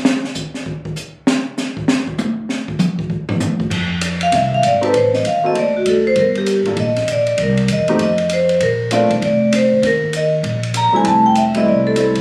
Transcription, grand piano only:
X:1
M:4/4
L:1/8
Q:"Swing" 1/4=196
K:F
V:1 name="Grand piano"
z8 | z8 | z8 | z6 z [C_EGA] |
z3 [B,C_GA] z4 | z3 [B,DFA] z4 | z3 [A,C_EG] z4 | z2 [A,CDF] z4 z |
z6 z [G,A,CE]- | [G,A,CE]2 z [G,A,CE]3 [G,A,CE] z |]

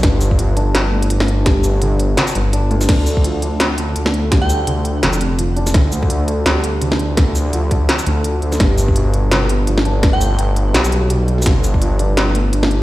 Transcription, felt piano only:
X:1
M:4/4
L:1/8
Q:"Swing 16ths" 1/4=168
K:Gmix
V:1 name="Felt piano" clef=bass
D, z F, D z A,3 | G,2 D,2 D, z D D,, | D, z F, D z A,3 | G,2 D,2 D, z F, D |
z A,3 G,2 D,2 | D, z F, D z A, z2 | G,2 B,,2 D, z F, D | z A,3 G,2 B,,2 |
D, z F, D z A,3 |]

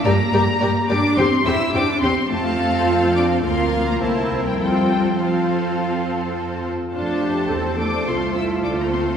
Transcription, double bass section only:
X:1
M:4/4
L:1/8
Q:1/4=105
K:Cmix
V:1 name="Double bass section" clef=bass
G,, G,, G,, G,, E,, E,, E,, E,, | F,,4 D,,2 C,,2 | F,,6- F,, z | F,,2 E,,2 C,,2 D,,2 |]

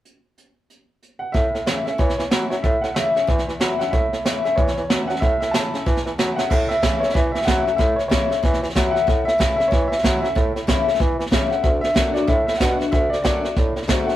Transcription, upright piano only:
X:1
M:4/4
L:1/8
Q:"Swing" 1/4=187
K:A
V:1 name="Upright piano"
z6 z f | e3 e c3 c | e f e4- e f | e3 e c3 f |
e e a4- a f | e e2 c e e f2 | e c c4- c f- | f e2 e c e2 e- |
e3 z4 f | e e2 d e e f2 | e d d4- d f |]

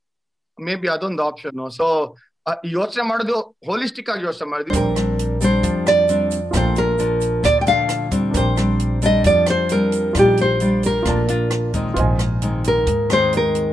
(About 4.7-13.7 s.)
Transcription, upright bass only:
X:1
M:4/4
L:1/8
Q:1/4=133
K:Bb
V:1 name="Upright bass" clef=bass
B,,,4 F,,4 | B,,,4 D,,4 | B,,,4 F,,4 | B,,,4 B,,,4 |
B,,,4 E,,4 |]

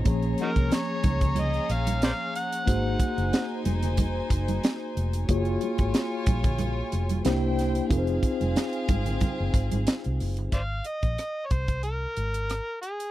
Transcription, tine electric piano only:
X:1
M:4/4
L:1/8
Q:"Swing 16ths" 1/4=92
K:Abmix
V:1 name="Tine electric piano"
[F,B,DAd]8 | [B,EGAc]8 | [B,FGAd]6 [B,=D=E=Gc]2 | [CEFABc]8 |
z8 |]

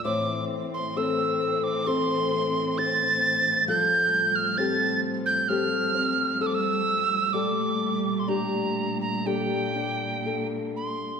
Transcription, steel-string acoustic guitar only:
X:1
M:4/4
L:1/8
Q:1/4=65
K:Gdor
V:1 name="Steel-string acoustic guitar"
[A,,c]2 [CAc]2 [CAc]2 c2 | [F,A]2 [CGA]2 [CGA] C A2 | [G,A]2 [DG]2 [DGA] D A2 |]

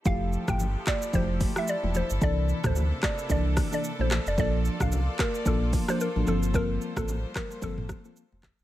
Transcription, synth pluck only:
X:1
M:4/4
L:1/16
Q:"Swing 16ths" 1/4=111
K:F
V:1 name="Synth pluck"
f2 z g2 z d2 c z2 e d z c z | d2 z c2 z d2 d z2 d z c z d | d2 z f2 z B2 A z2 c B z A z | B2 z A2 z B2 A3 z4 z |]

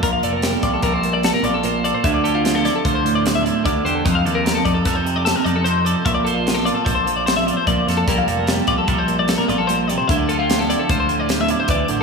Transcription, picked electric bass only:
X:1
M:5/4
L:1/8
Q:1/4=149
K:Gdor
V:1 name="Picked electric bass" clef=bass
B,,, F,,,2 B,,, B,,,3 B,,,3 | D,,4 D,,4 D,, E,, | F,, _E,,2 F,, F,,3 F,,3 | B,,,4 B,,,4 B,,, F,, |
B,,, F,,,2 B,,, B,,,3 B,,,3 | D,,4 D,,4 D,, A,,, |]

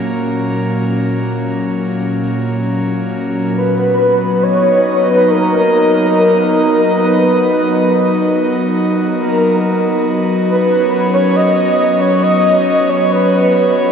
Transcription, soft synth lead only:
X:1
M:4/4
L:1/16
Q:1/4=69
K:B
V:1 name="Soft synth lead"
z16 | B4 c3 B A8 | B8 z2 A4 z2 | B3 c d3 c d3 c B4 |]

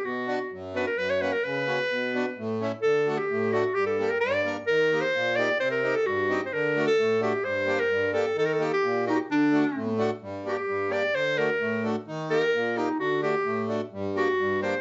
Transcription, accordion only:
X:1
M:2/4
L:1/16
Q:1/4=130
K:none
V:1 name="Accordion"
z2 [B,D^F] z3 [B,DF] z | z2 [^A,^C^F] z3 [A,CF] z | z2 [B,D^F] z3 [A,^CE] z | z2 [A,D^F] z3 [A,DF] z |
z2 [_B,DG] z3 [B,D_B] z | z2 [_B,_EG] z3 [B,EG] z | z2 [C_EG] z3 [CEG] z | z2 [A,D^F] z3 [A,DF] z |
z2 [_B,DG] z3 [B,DG] z | z2 [_B,_EG] z3 [B,EG] z | z2 [A,D^F] z3 [A,DF] z | z2 [_B,DG] z3 [B,DG] z |
z2 [A,D^F] z3 [A,DF] z | z2 [_B,_EG] z3 [B,EG] z | z2 [A,D^F] z3 [A,DF] z | z2 [_B,DG] z3 [B,DG] z |]
V:2 name="Accordion" clef=bass
B,,4 ^F,,4 | ^F,,4 ^C,4 | B,,4 A,,4 | D,4 A,,4 |
G,,4 G,,4 | _E,4 _B,,4 | C,4 G,,4 | D,4 A,,4 |
G,,4 G,,4 | _E,4 _B,,4 | D,4 A,,4 | G,,4 G,,4 |
D,4 A,,4 | _E,4 _B,,4 | D,4 A,,4 | G,,4 G,,4 |]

